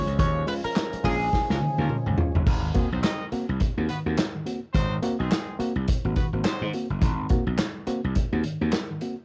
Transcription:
Already playing: F3 G#3 C#4 C#5
0.07 C#2, closed hi-hat
0.18 D#2 D#3 C#5, kick, closed hi-hat
0.47 G#3 C#4 F4 B4, open hi-hat
0.64 C#4 F4 A#4, muted slap bass stroke
0.76 snare, clap, closed hi-hat
0.93 muted slap bass stroke, closed hi-hat
1.04 A#1 F3 G#3 A#3 C#4 F4 G#4 A#4, kick, open hi-hat
1.33 kick, snare
1.50 C#2 F3 G#3 A#3 C#4 F4 A#4, snare
1.61 D#3, high tom
1.78 D#2 F3 G#3 A#3 C#4 F4 A#4, high tom
1.89 C#4 F4, muted slap bass stroke, mid tom
2.06 C#2 D#3, mid tom
2.18 G#3 C#4 F4, floor tom
2.35 F#1, floor tom
2.47 G#1 G#2 D#3, kick, crash
2.74 D#3 G#3 A#3 C4 F#4 G#4, kick, closed hi-hat
2.91 B1 F#3 C4 D#4 C5
3.02 C4 D#4 A#4 D#5, snare, clap, closed hi-hat
3.32 A#3 C4 F#4, muted slap bass stroke, closed hi-hat
3.49 C2
3.60 kick, closed hi-hat
3.77 D#2 A#3 C4 F#4
3.89 G#2 D#3 B3 F#4 B4, closed hi-hat
4.06 D#2 A#3 C4 F#4
4.17 C4 F#4, snare, clap, closed hi-hat
4.35 G#2 D#3
4.46 A#3 C4 F#4, closed hi-hat
4.73 G#1 G#2 D#3 F#3 C4 D#4 C5, kick, closed hi-hat
5.02 A#3 C4 F#4, closed hi-hat
5.18 B1 D#3 G#3 C4 F#4 G#4
5.31 snare, clap, closed hi-hat
5.59 A#3 C4 F#4, muted slap bass stroke, closed hi-hat
5.76 C2
5.88 kick, closed hi-hat
6.05 G#1 A#3 C4 F#4
6.16 G#2 D#3 B3 F#4 B4, kick, closed hi-hat
6.33 G#1 A#3 C4 F#4
6.44 F#3 C4 D#4 C5, snare, clap, closed hi-hat
6.61 G#2 D#3
6.73 A#3 C4 F#4, closed hi-hat
6.90 F#1
7.01 G#1 G#2 D#3, kick, closed hi-hat
7.29 A#3 C4 F#4, kick, closed hi-hat
7.47 B1 C4 F#4
7.58 snare, clap, closed hi-hat
7.87 A#3 C4 F#4, muted slap bass stroke, closed hi-hat
8.04 C2
8.15 kick, closed hi-hat
8.32 D#2 A#3 C4 F#4
8.43 G#2 D#3, closed hi-hat
8.61 D#2 A#3 C4 F#4
8.72 C4 F#4, snare, clap, closed hi-hat
8.90 G#2 D#3
9.01 A#3 C4 F#4, closed hi-hat

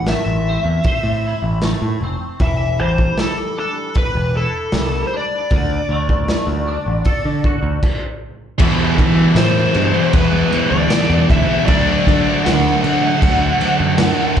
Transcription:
Already playing: A1 A2 E3 C4 E4
0.06 A3 E5, snare, open hi-hat
0.26 A1
0.48 C4
0.65 E2
0.84 C5, kick, open hi-hat
1.03 A2
1.26 E4
1.42 A1
1.61 A3, snare, open hi-hat
1.82 A2
2.01 F1 C4
2.40 E1 E3 E5, kick, open hi-hat
2.79 A1 G3 C5
2.98 kick
3.17 G3 A4, snare, open hi-hat
3.57 D4 A4
3.94 B4, kick, open hi-hat
4.15 E1
4.35 E4 A4
4.72 C2 G3, snare, open hi-hat
5.07 C5
5.13 D4 D5
5.50 D2 D3, kick, open hi-hat
5.89 D2 A3
6.09 kick
6.28 A3, snare, open hi-hat
6.47 D2
6.68 D4
6.86 A1
7.05 A4, kick, open hi-hat
7.25 D3
7.44 F#4, kick
7.63 D2
7.83 kick, crash
8.58 E2 B2 E3 G3 B3 E4, kick, crash
8.98 E3, kick, crash
9.17 G3 B3 E4
9.35 A2 E3 G3 B3 E4 C5, snare, crash
9.55 G3 B3 E4
9.73 G2 E3 G3 B3 E4, muted distorted electric guitar stroke, crash
9.93 G3 B3 E4, muted distorted electric guitar stroke
10.13 E2 B4, kick, crash
10.32 G3 B3 E4
10.52 E3 G3 B3 E4, crash
10.71 D2 D5, muted distorted electric guitar stroke
10.90 E3 G3 B3 E4, snare, crash
11.09 E2 G3 B3 E4
11.28 D2 E3 G3 B3 E4 E5, kick, crash
11.48 G3 B3 E4
11.65 D2 D3 F#3 A3 D4 D5, kick, crash
11.70 F#3
12.07 D3, kick, crash
12.26 F#3 A3 D4
12.44 D2 D3 F#3 A3 D4 F#5, snare, crash
12.63 F#3 A3 D4
12.82 D3 F#3 F#5, muted distorted electric guitar stroke, crash
12.86 A3 D4
13.01 F#3 A3 D4, muted distorted electric guitar stroke
13.22 D2, kick, crash
13.40 F#3 A3 D4
13.58 D3 F#3 A3 D4, crash
13.80 F#2, muted distorted electric guitar stroke
13.98 D3 F#3 A3 D4, snare, crash
14.17 F#3 A3 D4
14.36 D3, crash

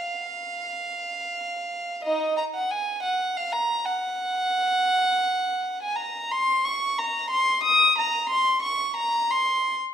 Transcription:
Already playing: F5
2.04 D#4 D#5
2.37 A#5
2.55 F#5
2.71 G#5
3.03 F#5
3.37 F5
3.52 A#5
3.86 F#5
5.83 G#5
5.96 A#5
6.31 C6
6.65 C#6
6.99 A#5
7.30 C6
7.63 D#6
7.98 A#5
8.29 C6
8.62 C#6
8.96 A#5
9.30 C6

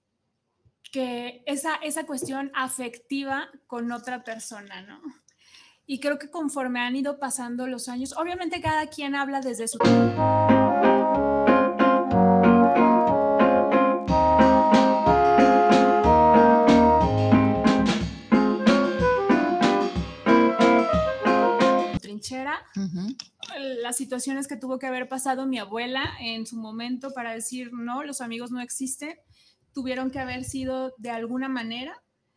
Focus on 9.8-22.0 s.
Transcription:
9.83 A#1 F3 A#3 C#4 F4, snare, ride
10.02 G#1
10.16 G#1 C4 D#4
10.49 G#3 C4 D#4 G4
10.66 C#4 F4
10.81 G#3 C4 D#4 G4
10.85 G4
10.97 C4 D#4
11.12 C#2 G#3 C#4
11.47 G#3 C4 C#4 F4
11.79 G#3 C4 C#4 F4
12.03 C4
12.10 F#2 F#3 A#3
12.43 F#3 A#3 C#4 F4
12.60 C#4 F4
12.75 F#3 A#3 C#4 D#4 F4
13.07 F2 G#3 C#4
13.39 G#3 C4 C#4 F4
13.72 G#3 C4 C#4 F4
14.08 D#2 C4 D#4, kick, ride
14.39 G#3 C4 D#4 G4, ride
14.72 G#3 C4 D#4 G4, snare, ride
15.06 C#2 F4 G#4, kick, ride
15.24 ride
15.38 G#3 C4 C#4 F4, ride
15.69 G#3 C4 C#4 F4, snare, ride
16.03 D#2 A#3 D#4, kick, ride
16.34 G#3 A#3 C#4 D#4, ride
16.67 D#2 G3 A#3 C#4 D#4, snare, ride
17.00 G#1 G#3 C4, kick, ride
17.17 ride
17.32 G#3 C4 D#4 G4, kick
17.55 kick
17.64 G#3 C4 D#4 G4, snare
17.78 kick
17.88 snare
18.00 kick, ride
18.32 G#3 C4 D#4 F4 G#4, ride
18.59 C5
18.66 G#3 C4 D#4 F4 C#5, snare, ride
18.84 C5, ride
18.99 B4, kick, ride
19.17 G4
19.29 G3 B3 D4 E4 F4, ride
19.50 F4
19.61 G3 B3 D4 F4 G4, snare, ride
19.80 ride
19.95 kick, ride
20.26 G3 A#3 C4 E4 C5, ride
20.48 E5
20.59 G3 A#3 C4 E4 F5, snare, ride
20.75 E5, ride
20.88 D#5
20.93 kick, ride
21.07 C5
21.22 G#3 G#4
21.26 C4 D#4 F4, ride
21.41 A#4
21.57 G#3 C4 D#4 C5, snare, ride
21.62 F4
21.78 ride
21.93 C#2, kick

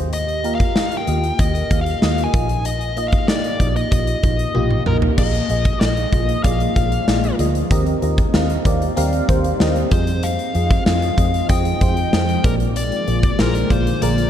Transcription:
Already playing: D#2 D#3 A#3 F4 G4 D#5
0.13 D#5, closed hi-hat
0.29 closed hi-hat
0.44 A#3 F4 G4 A#4, closed hi-hat
0.55 F5
0.60 kick, closed hi-hat
0.75 A#3 F4 G4 D#5, snare
0.92 closed hi-hat
0.97 G5
1.07 D#2 A#3 F4 G4 D#5, closed hi-hat
1.24 closed hi-hat
1.39 D#2 A#3 F4 G4 D#5, kick, closed hi-hat
1.55 closed hi-hat
1.70 D#2 A#3 F4 G4 F5, kick, closed hi-hat
1.81 F5
1.86 closed hi-hat
2.02 D#2 A#3 F4 G4 D#5, snare
2.18 closed hi-hat
2.24 G#5
2.33 A#1 A#2 A#3 D#4 F4 D#5, kick, closed hi-hat
2.49 closed hi-hat
2.65 D#5, closed hi-hat
2.81 closed hi-hat
2.96 A#3 D#4 F4 D#5, closed hi-hat
3.08 F5, closed hi-hat
3.13 kick
3.28 A#3 D#4 F4 G4 D5, snare
3.44 closed hi-hat
3.60 A#1 A#3 D#4 F4 D#5, kick, closed hi-hat
3.76 D#5, closed hi-hat
3.91 A#1 A#3 D#4 F4 D#5, kick, closed hi-hat
4.07 closed hi-hat
4.23 A#1 A#3 D#4 F4 D#5, kick, closed hi-hat
4.39 closed hi-hat
4.54 A#1 A#3 D#4 F4 G4, high tom
4.71 mid tom
4.86 A#1 A#3 D#4 F4 A#4, mid tom
5.02 floor tom
5.18 A#1 A#2 F3 G#3 A#3 D#4 F4 G#4 D#5, kick, crash
5.34 closed hi-hat
5.49 A#1 A#3 F4 G#4 D#5, closed hi-hat
5.65 kick, closed hi-hat
5.80 A#1 A#3 F4 G#4 D#5, snare
5.97 closed hi-hat
6.12 A#1 A#3 F4 G#4 D#5, kick, closed hi-hat
6.29 closed hi-hat
6.44 A#1 A#3 F4 G#4 D5 F5, kick, closed hi-hat
6.60 closed hi-hat
6.75 A#1 A#3 F4 G#4 F5, kick, closed hi-hat
6.92 closed hi-hat
7.07 A#1 A#3 F4 G#4 D5, snare
7.24 closed hi-hat
7.39 D2 A#3 F4 G#4 D#5, closed hi-hat
7.55 closed hi-hat
7.71 D#2 D#3 G3 C4 G4 A#4 D#5, kick, closed hi-hat
7.86 closed hi-hat
8.02 D#2 C4 G4 A#4 D#5, closed hi-hat
8.18 kick, closed hi-hat
8.33 D#2 C4 G4 A#4 F5, snare
8.50 closed hi-hat
8.65 D#2 C4 G4 A#4 D5, kick, closed hi-hat
8.82 closed hi-hat
8.96 D#2 C4 G4 A#4 F5, closed hi-hat
9.13 closed hi-hat
9.28 D#2 C4 G4 A#4 C5, kick, closed hi-hat
9.44 closed hi-hat
9.60 D#2 C4 G4 A#4 D#5, snare
9.76 closed hi-hat
9.91 F2 F3 G#3 C4 F4 G#4 C5 D#5, kick, closed hi-hat
10.07 closed hi-hat
10.23 F5, closed hi-hat
10.39 closed hi-hat
10.54 F2 C4 F4 G#4 D#5, closed hi-hat
10.70 kick, closed hi-hat
10.86 F2 C4 F4 G#4 D#5 F5, snare
11.02 closed hi-hat
11.17 F2 C4 F4 G#4 D#5, kick, closed hi-hat
11.34 closed hi-hat
11.49 F2 C4 F4 G#4 D#5 G5, kick, closed hi-hat
11.65 closed hi-hat
11.81 F2 C4 F4 G#4 C5, kick, closed hi-hat
11.97 closed hi-hat
12.12 F2 C4 F4 G#4 D#5, snare
12.29 closed hi-hat
12.44 A#1 A#2 D3 A#3 F4 G#4 A#4 D5, kick, closed hi-hat
12.60 closed hi-hat
12.76 D5, closed hi-hat
12.92 closed hi-hat
13.07 A#1 A#3 F4 G#4 D5, closed hi-hat
13.23 kick, closed hi-hat
13.39 A#1 A#3 F4 G#4 A#4 C5, snare
13.55 closed hi-hat
13.70 A#1 A#3 F4 G#4 C5 D5, kick, closed hi-hat
13.87 closed hi-hat
14.02 A#1 A#3 F4 G#4 A#4 D5, closed hi-hat
14.18 closed hi-hat

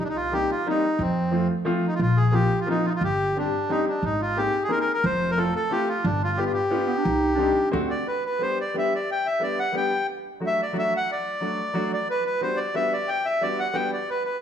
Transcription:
0.00 C2
0.04 D4
0.09 D#4
0.16 F4
0.32 G3 A#3 C4 D#4 G4
0.51 F4
0.67 G3 A#3 C4 D#4
0.99 F2 C4
1.31 F3 A3 C4 F4
1.65 F3 A3 C4 F4
1.87 D#4
1.95 F4
2.00 A#1 F4
2.17 G#4
2.32 F3 A#3 C4 F4 G4
2.60 F4
2.67 F3 A#3 C4 D#4 F4
2.86 D#4 F4
2.95 F4
3.01 G1 G4
3.36 G3 C4 D4 G4
3.69 G3 C4 D4 D#4 G4
3.88 D4
4.03 G#1 D#4
4.21 F4
4.36 A#3 C4 D#4 G4 G#4
4.63 G#4
4.68 A#3 C4 D#4 G#4 A#4
4.80 A#4
4.94 A#4
5.04 F1 C5
5.31 A#4
5.37 A3 C4 F4 A4
5.56 A4
5.70 A3 C4 F4 G4 A4
5.88 F4
6.04 G1 D4
6.24 F4
6.37 B3 D4 F4 G4
6.45 F4
6.53 G4
6.71 B3 D4 F4 G4
6.87 B3
6.97 D4
7.04 C2 D#4
7.34 G3 C4 D4
7.39 D#4 G4
7.70 D2 A3 C4 D4 F#4
7.90 D5
8.07 B4
8.26 B4
8.39 G3 B3 D4 G4 C5
8.61 D5
8.74 G3 B3 D4 G4
8.78 E5
8.95 D5
9.12 G5
9.26 E5
9.39 G3 B3 D4 G4 D5
9.59 F#5
9.72 G3 B3 D4 G4
9.77 G5
10.40 F#3 A3 D4 F#4
10.47 E5
10.62 D5
10.73 F#3 A3 D4 F#4
10.79 E5
10.97 F#5
11.12 D5
11.41 F#3 A3 D4 F#4
11.74 F#3 A3 D4 F#4
11.94 D5
12.10 B4
12.26 B4
12.41 G3 B3 D4 F#4 C5
12.57 D5
12.74 G3 B3 D4 F#4 E5
12.93 D5
13.08 G5
13.25 E5
13.41 G3 B3 D4 F#4 D5
13.60 F#5
13.74 G3 B3 D4 F#4 G5
13.93 D5
14.10 B4
14.25 B4

